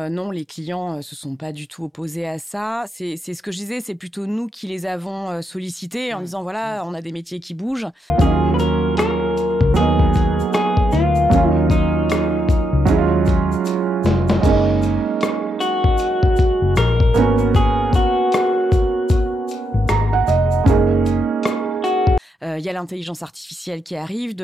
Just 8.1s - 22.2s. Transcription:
Already playing: F3 A#3 B3 D#4 F4
8.18 D#2 F#3 A#3 G#4, kick, closed hi-hat, shaker
8.22 C#4 D#4
8.31 F4
8.54 B4
8.59 A#4, closed hi-hat, shaker
8.97 A#4, cross-stick, closed hi-hat, shaker
9.37 closed hi-hat, shaker
9.61 C#2, kick
9.74 D#2 F#3 A#3 G#4, closed hi-hat, shaker
9.78 B3 D#4
9.99 kick
10.14 kick, closed hi-hat, shaker
10.40 shaker
10.53 G#4, cross-stick, closed hi-hat, shaker
10.77 kick
10.92 D2 F4, closed hi-hat, shaker
11.15 shaker
11.30 D#2 F#3 A#3, kick, closed hi-hat, shaker
11.34 C#4 F4
11.51 D#4
11.70 D#4, kick, closed hi-hat, shaker
12.10 cross-stick, closed hi-hat, shaker
12.49 kick, closed hi-hat, shaker
12.73 C#2
12.85 D#2 F#3 G#3, kick, closed hi-hat, shaker
12.89 C#4 E4
12.98 F4
13.25 kick, closed hi-hat, shaker
13.52 shaker
13.65 closed hi-hat, shaker
14.03 F1, snare, closed hi-hat, shaker
14.28 snare, shaker
14.41 F#1 G#3 A#3, kick, closed hi-hat, crash, shaker
14.46 C#4 D#4
14.82 closed hi-hat, shaker
15.21 cross-stick, closed hi-hat, shaker
15.61 F#4, closed hi-hat, shaker
15.84 kick
15.98 closed hi-hat, shaker
16.23 kick
16.36 kick, closed hi-hat, shaker
16.62 F#1
16.76 A#1 A#4, cross-stick, closed hi-hat, shaker
17.00 kick
17.14 G#1 A#3 B3 C#4, closed hi-hat, shaker
17.20 F#4
17.38 shaker
17.55 G#4, kick, closed hi-hat, shaker
17.93 F#4, kick, closed hi-hat, shaker
18.32 cross-stick, closed hi-hat, shaker
18.72 kick, closed hi-hat, shaker
19.09 kick, closed hi-hat, shaker
19.48 closed hi-hat, shaker
19.74 G#1
19.88 G#1 A#5, cross-stick, closed hi-hat, shaker
20.13 F#5
20.27 F1 D#5, closed hi-hat, shaker
20.51 shaker
20.64 F#1 G#3 C#4, kick, closed hi-hat, shaker
20.68 A#3 D#4 G#4
21.06 closed hi-hat, shaker
21.43 cross-stick, closed hi-hat, shaker
21.84 F#4, closed hi-hat, shaker
22.07 kick

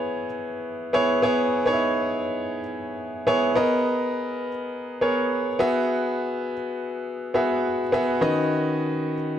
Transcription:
Already playing: B3 E4 G#4 C#5
0.93 B3 E4 G#4 C#5
1.22 B3 E4 G#4 C#5
1.66 B3 D#4 G#4 C#5
1.73 E4
3.27 B3 E4 G#4 C#5
3.55 B3 G#4 A#4 D#5
5.01 B3 G#4 A#4 C#5
5.59 B3 F#4 G#4 E5
7.34 B3 F#4 G#4 E5
7.92 B3 F#4 G#4 E5
8.21 D#3 C#4 F#4 B4 D#5

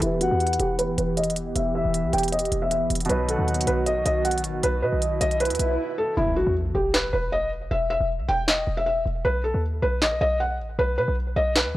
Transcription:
Already playing: E3
0.00 E1 E3 B3 E4 G4, closed hi-hat
0.06 B4
0.21 F#1 F#4 F#5, closed hi-hat
0.31 E2
0.40 closed hi-hat
0.47 closed hi-hat
0.53 closed hi-hat
0.59 E1 G4, closed hi-hat
0.79 B4, closed hi-hat
0.98 E1 B4, closed hi-hat
1.17 D#5, closed hi-hat
1.24 closed hi-hat
1.30 closed hi-hat
1.36 closed hi-hat
1.56 E1 E5, closed hi-hat
1.75 E5
1.85 E1
1.94 closed hi-hat
2.04 B1
2.13 E1 G5, closed hi-hat
2.18 closed hi-hat
2.23 closed hi-hat
2.28 closed hi-hat
2.32 D#5, closed hi-hat
2.39 closed hi-hat
2.45 closed hi-hat
2.52 E1, closed hi-hat
2.62 E5
2.71 E5, closed hi-hat
2.90 E1, closed hi-hat
2.95 closed hi-hat
3.00 closed hi-hat
3.05 B2 F#3, closed hi-hat
3.09 B1 D#3 D#4 F#4 B4, closed hi-hat
3.14 B4
3.28 A4 F#5, closed hi-hat
3.39 D#2
3.48 closed hi-hat
3.54 closed hi-hat
3.61 closed hi-hat
3.67 B1 B4, closed hi-hat
3.86 A1 D#5, closed hi-hat
3.97 B1
4.06 B1 D#5, closed hi-hat
4.25 F#5, closed hi-hat
4.31 closed hi-hat
4.38 closed hi-hat
4.44 A1, closed hi-hat
4.63 B1 B4, closed hi-hat, swell
4.82 B2 B4 D#5
4.93 B1
5.02 closed hi-hat
5.21 B1 D#5, closed hi-hat
5.31 closed hi-hat
5.40 B4, closed hi-hat
5.45 closed hi-hat
5.50 D#2, closed hi-hat
5.55 closed hi-hat
5.59 B1, closed hi-hat
5.98 A4
6.17 E1 E4, impact
6.36 F#1 F#4
6.47 E2
6.75 E1 G4
6.94 B4, snare, clap
7.13 E1 B4
7.32 D#5
7.71 E1 E5
7.90 E5
8.00 E1
8.20 B1
8.29 E1 G5
8.48 D#5, snare, clap
8.67 E1
8.77 E5
8.86 E5
9.06 E1
9.25 B1 B4
9.44 A4
9.54 D#2
9.82 B1 B4
10.02 A1 D#5, snare, clap
10.12 B1
10.21 B1 D#5
10.40 F#5
10.59 A1
10.79 B1 B4
10.98 B2 B4
11.08 B1
11.36 B1 D#5
11.56 B4, snare, clap
11.66 D#2

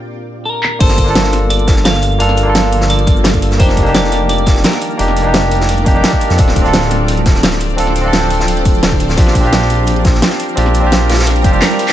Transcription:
Already playing: D4 F4 G4
0.45 A#4
0.63 clap
0.79 G1 F3 A#3 D4 F4 A4 C5, kick, closed hi-hat, crash
0.89 snare
0.98 kick, closed hi-hat, shaker
1.04 A#3 D4, closed hi-hat
1.08 F4 A4
1.15 snare, closed hi-hat
1.24 snare
1.33 snare, closed hi-hat, shaker
1.50 D5, closed hi-hat
1.59 closed hi-hat
1.67 kick, snare, closed hi-hat, shaker
1.76 snare, shaker
1.85 G1 F5, snare, closed hi-hat
1.94 snare, closed hi-hat
2.02 closed hi-hat, shaker
2.12 shaker
2.19 G1 A#3 D4 F4 A4 F5, closed hi-hat
2.29 snare
2.37 closed hi-hat, shaker
2.43 G1 A#3 D4
2.47 F4 A4
2.55 snare, closed hi-hat
2.73 closed hi-hat, shaker
2.81 snare
2.90 D5, closed hi-hat
2.99 closed hi-hat
3.07 kick, closed hi-hat, shaker
3.16 shaker
3.24 G1, snare, closed hi-hat
3.34 kick, closed hi-hat
3.42 closed hi-hat, shaker
3.51 snare, shaker
3.58 F1 D#3 G3 A#3 D4 D#4 G4 A#4 C5 D5, kick, closed hi-hat
3.69 snare
3.76 kick, closed hi-hat, shaker
3.83 F1 A#3 D4, closed hi-hat
3.87 D#4 G4
3.95 D5, snare, closed hi-hat
4.04 snare
4.12 snare, closed hi-hat, shaker
4.29 D5, closed hi-hat
4.38 closed hi-hat
4.46 kick, snare, closed hi-hat, shaker
4.56 snare, shaker
4.64 A#4, snare, closed hi-hat
4.73 snare, closed hi-hat
4.81 closed hi-hat, shaker
4.91 shaker
4.97 F1 A#3 D4 D#4 G4, closed hi-hat
5.08 snare
5.16 closed hi-hat, shaker
5.22 F1 A#3 D4
5.26 D#4 G4
5.33 snare, closed hi-hat
5.51 closed hi-hat, shaker
5.61 snare
5.69 closed hi-hat
5.78 closed hi-hat
5.85 A#3 D4 D#4 G4, kick, closed hi-hat, shaker
5.94 A#3 D4 D#4 G4, shaker
6.04 snare, closed hi-hat
6.13 kick, closed hi-hat
6.21 closed hi-hat, shaker
6.30 F2, snare, closed hi-hat, shaker
6.37 D1 F3 C4 D4 F4 A4 C5, kick, closed hi-hat
6.48 snare
6.56 kick, closed hi-hat, shaker
6.62 C4 D4, closed hi-hat
6.66 F4 A4
6.73 snare, closed hi-hat
6.82 snare
6.90 snare, closed hi-hat, shaker
7.08 closed hi-hat
7.17 closed hi-hat
7.25 kick, snare, closed hi-hat, shaker
7.35 snare, shaker
7.43 D1, snare, closed hi-hat
7.51 snare, closed hi-hat
7.60 closed hi-hat, shaker
7.70 shaker
7.77 D1 C4 D4 F4 A4, closed hi-hat
7.87 snare
7.96 closed hi-hat, shaker
8.01 D1 C4 D4
8.06 F4 A4
8.13 snare, closed hi-hat
8.30 closed hi-hat, shaker
8.40 snare
8.48 closed hi-hat
8.57 closed hi-hat
8.65 kick, closed hi-hat, shaker
8.74 shaker
8.83 D1, snare, closed hi-hat
8.92 kick, closed hi-hat
9.00 closed hi-hat, shaker
9.09 snare, shaker
9.16 A#1 G3 C4 D4 F4 G4 A#4, kick, closed hi-hat
9.27 snare
9.35 kick, closed hi-hat, shaker
9.41 A#1 C4 D4, closed hi-hat
9.45 F4 G4
9.53 snare, closed hi-hat
9.61 snare
9.70 closed hi-hat, shaker
9.87 closed hi-hat
9.96 closed hi-hat
10.05 kick, snare, closed hi-hat, shaker
10.14 snare, shaker
10.22 snare, closed hi-hat
10.30 snare, closed hi-hat
10.40 closed hi-hat, shaker
10.49 shaker
10.56 A#1 C4 D4 F4 G4, closed hi-hat
10.66 snare
10.74 closed hi-hat, shaker
10.80 A#1 C4 D4
10.85 F4 G4
10.92 snare, closed hi-hat
11.10 snare, closed hi-hat, shaker
11.13 snare, closed hi-hat
11.19 snare, closed hi-hat
11.22 snare, closed hi-hat
11.26 snare, closed hi-hat, swell
11.36 closed hi-hat
11.43 F1 C4 D4 F4 G4, kick, closed hi-hat, shaker
11.52 C4 D4 F4 G4, shaker
11.62 A#4, snare, clap, closed hi-hat
11.71 closed hi-hat
11.79 closed hi-hat, shaker
11.88 snare, clap, closed hi-hat, shaker

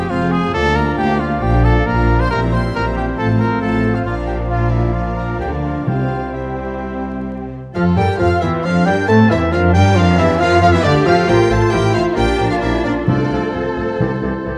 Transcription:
Already playing: F3 C4
0.00 C4 G4 G#4 F5
0.10 F1 F2 F3 G#3 C4 F4 C5 F5 G#5
0.21 C4 G#4 F5
0.31 G#3 F4 G#4 G#5
0.43 C4 G#4 F5
0.53 D2 F3 A#3 D4 F4 A4 D5 F5 A5
0.64 D4 A#4 F5
0.74 A#3 F4 A#4 D5 A#5
0.86 D4 A#4 F5
0.97 D2 A#3 F4 G4 D5 G5
1.06 D4 A#4 F5
1.17 A#3 F4 D5 F5
1.28 D4 A#4 F5
1.39 A#1 A#2 A#3 F4 G4 D5 G5
1.44 F3 D4
1.50 D4 A#4 F5
1.62 A#3 F4 A4 D5 A5
1.73 D4 A#4 F5
1.85 A#1 A#2 F3 A#3 D4 F4 A#4 D5 A#5
1.96 D4 A#4 F5
2.06 A#3 F4 D5
2.17 D4 A#4 C5 F5 C6
2.28 A#1 A#2 E3 G3 A#3 C4 G4 A#4 C5 E5 G5
2.32 A#5
2.40 C4 E4 E5
2.50 A#3 G4 C5 G5 C6
2.61 C4 E4 E5
2.73 A#1 A#2 E3 A#3 C4 G4 A#4 G5 A#5
2.84 C4 E4 E5
2.96 A#3 G4 G5
3.07 C4 E4 E5
3.17 A1 A2 F3 A3 C4 F4 A4 F5 A5
3.29 C4 A4 F5
3.40 A3 F4 A#4 A5 A#5
3.51 C4 A4 F5
3.61 A1 A2 F3 A3 C4 F4 A4 A5
3.73 C4 A4 F5
3.83 A3 F4 A5
3.94 C4 F4 A4 F5
4.05 A#1 A#2 F3 A#3 D4 F4 A#4 D5 F5
4.27 G4 G5
4.49 F3 D4 F4 A#4 F5
4.71 E4 E5
4.93 F3 D4 F4 A#4 F5
5.16 A#4 A#5
5.39 D2 D3 G4 G5
5.63 F4 F5
5.86 C2 C3 G3 C4 F4 G4 C5 F5 G5
6.33 G3 C4 E4 G4 C5 E5
7.74 F2 F3 F4 A4 F5
7.96 G2 G3 G4 A#4 G5
8.18 F2 F3 F4 A4 F5
8.41 E2 E3 E4 G4 E5
8.64 F2 F3 D4 F4 A4 F5
8.86 G2 G3 G4 A#4 G5
9.07 A2 A3 C4 A4 C5 A5
9.30 E2 E3 E4 G4 E5
9.51 F2 F3 D4 F4 A#4 F5
9.73 G2 G3 G4 A#4 G5
9.95 F2 F3 F4 A#4 F5
10.17 E2 E3 E4 G4 E5
10.39 F2 F3 F4 A#4 F5
10.61 F2 F3 F4 A4 F5
10.72 E2 E3 E4 G4 E5
10.83 D2 D3 D4 F4 G4 D5
11.05 F2 F3 F4 A4 F5
11.27 A1 F3 A3 C4 F4 G4 A#4 C5 G5
11.50 A1 F3 C4 A4 C5 A5
11.71 A1 F3 C4 E4 G4 A#4 C5 G5
11.93 A1 F3 C4 F4 A4 C5 F5
12.14 A#1 F3 A#3 D4 G4 A#4 D5 G5
12.38 A#1 F3 A#3 A#4
12.50 F4 A4 F5
12.61 A#1 F3 A#3 E4 G4 A#4 E5
12.84 A#1 F3 A#3 D4 F4 A#4 D5
13.07 C2 C3 F3 A3 D4 F4 A4 C5 D5
13.31 C2 F3 A3 A4
13.53 C2 F3 A3 C4 F4 A4 C5
13.77 C2 F3 A3 A4
13.99 C2 C3 E3 G3 E4 G4
14.22 C2 E3 G3 G4
14.45 C2 E3 G3 G4

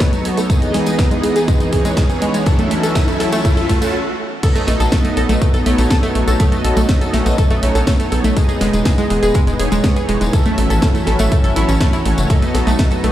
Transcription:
Already playing: F#3 B3 D#4 A4 B4 C#5, riser
0.00 A3, kick, snare, closed hi-hat, tambourine
0.13 A3, closed hi-hat, tambourine
0.25 A4, open hi-hat
0.37 A3, closed hi-hat, tambourine
0.50 E3 G#3 B3 D#4 G#4 D#5, kick, closed hi-hat, tambourine
0.62 G#4, closed hi-hat, tambourine
0.74 G#3, snare, open hi-hat
0.86 G#3, closed hi-hat, tambourine
0.99 G#4, kick, snare, closed hi-hat, tambourine
1.11 G#3, closed hi-hat, tambourine
1.24 G#3, open hi-hat
1.36 G#4, closed hi-hat, tambourine
1.48 G#3, kick, closed hi-hat, tambourine
1.60 G#3, closed hi-hat, tambourine
1.73 E3 B3 D#4 G#4 C#5, kick, open hi-hat
1.85 G#3, closed hi-hat, tambourine
1.97 G#3, kick, snare, closed hi-hat, tambourine
2.10 G#4, closed hi-hat, tambourine
2.22 G#3, open hi-hat
2.34 G#3, closed hi-hat, tambourine
2.46 E3 F#3 C#4 E4 F#4 A4 E5, kick, closed hi-hat, tambourine
2.59 A3, closed hi-hat, tambourine
2.71 A3, open hi-hat
2.83 A4, closed hi-hat, tambourine
2.95 A3, kick, snare, closed hi-hat, tambourine
3.08 A3, closed hi-hat, tambourine
3.20 A4, snare, open hi-hat
3.32 A3, closed hi-hat, tambourine
3.45 A3, kick, closed hi-hat, tambourine
3.57 A4, closed hi-hat, tambourine
3.69 A3, kick, open hi-hat
3.82 F#3 A3 C#4 E4 A4 A5, closed hi-hat, tambourine
4.43 F#3 A3 B3 D#4 F#4 A4 D#5, kick, closed hi-hat, tambourine, crash
4.55 A3, closed hi-hat, tambourine
4.67 B1 A3, snare, open hi-hat
4.80 B1 A4, closed hi-hat, tambourine
4.92 A3, kick, snare, closed hi-hat, tambourine
5.05 A3, closed hi-hat, tambourine
5.17 B1 A4, open hi-hat
5.29 B1 A3, closed hi-hat, tambourine
5.41 A3, kick, closed hi-hat, tambourine
5.54 B1 A4, closed hi-hat, tambourine
5.66 B1 F#3 A3 B3 D#4 A4 C#5, open hi-hat
5.78 B1 A3, closed hi-hat, tambourine
5.90 A4, kick, snare, closed hi-hat, tambourine
6.03 A3, closed hi-hat, tambourine
6.15 B1 A3, open hi-hat
6.28 B1 A4, closed hi-hat, tambourine
6.40 F#3 A3 B3 C#4 D#4 A4 D#5, kick, closed hi-hat, tambourine
6.52 A3, closed hi-hat, tambourine
6.64 B1 A4, open hi-hat
6.77 B1 A3, closed hi-hat, tambourine
6.89 A3, kick, snare, closed hi-hat, tambourine
7.01 A4, closed hi-hat, tambourine
7.13 B1 A3, snare, open hi-hat
7.26 B1 A3, closed hi-hat, tambourine
7.38 A4, kick, closed hi-hat, tambourine
7.50 B1 A3, closed hi-hat, tambourine
7.63 B1 F#3 A3 B3 D#4 A4 C#5, open hi-hat
7.75 B1 A4, closed hi-hat, tambourine
7.87 A3, kick, snare, closed hi-hat, tambourine
8.00 A3, closed hi-hat, tambourine
8.12 B1 A4, open hi-hat
8.24 B1 A3, closed hi-hat, tambourine
8.36 E3 G#3 B3 D#4 G#4 D#5, kick, closed hi-hat, tambourine
8.49 G#4, closed hi-hat, tambourine
8.61 E1 G#3, snare, open hi-hat
8.73 E1 G#3, closed hi-hat, tambourine
8.85 G#4, kick, snare, closed hi-hat, tambourine
8.98 G#3, closed hi-hat, tambourine
9.10 E1 G#3, open hi-hat
9.23 E1 G#4, closed hi-hat, tambourine
9.34 G#3, kick, closed hi-hat, tambourine
9.47 E1 G#3, closed hi-hat, tambourine
9.60 E1 E3 B3 D#4 G#4 C#5, open hi-hat
9.72 E1 G#3, closed hi-hat, tambourine
9.84 G#3, kick, snare, closed hi-hat, tambourine
9.96 G#4, closed hi-hat, tambourine
10.09 E1 G#3, open hi-hat
10.21 E1 G#3, closed hi-hat, tambourine
10.33 E3 F#3 A3 C#4 E4 F#4 A4 E5, kick, closed hi-hat, tambourine
10.46 A3, closed hi-hat, tambourine
10.58 A1 A3, open hi-hat
10.70 A1 A4, closed hi-hat, tambourine
10.82 A3, kick, snare, closed hi-hat, tambourine
10.95 A3, closed hi-hat, tambourine
11.07 A1 A4, snare, open hi-hat
11.19 A1 A3, closed hi-hat, tambourine
11.32 A3, kick, closed hi-hat, tambourine
11.44 A1 A4, closed hi-hat, tambourine
11.56 A1 F#3 C#4 E4 A4 C#5, open hi-hat
11.69 A1 C#4, closed hi-hat, tambourine
11.81 A3, kick, snare, closed hi-hat, tambourine
11.93 E4, closed hi-hat, tambourine
12.05 A1 A3, open hi-hat
12.18 F#1, closed hi-hat, tambourine
12.30 F#3 A3 B3 D#4 A4 D#5, kick, closed hi-hat, tambourine
12.42 A3, closed hi-hat, tambourine
12.54 B1 A4, snare, open hi-hat
12.67 B1 A3, closed hi-hat, tambourine
12.79 A3, kick, snare, closed hi-hat, tambourine
12.91 A4, closed hi-hat, tambourine
13.04 B1 A3, open hi-hat

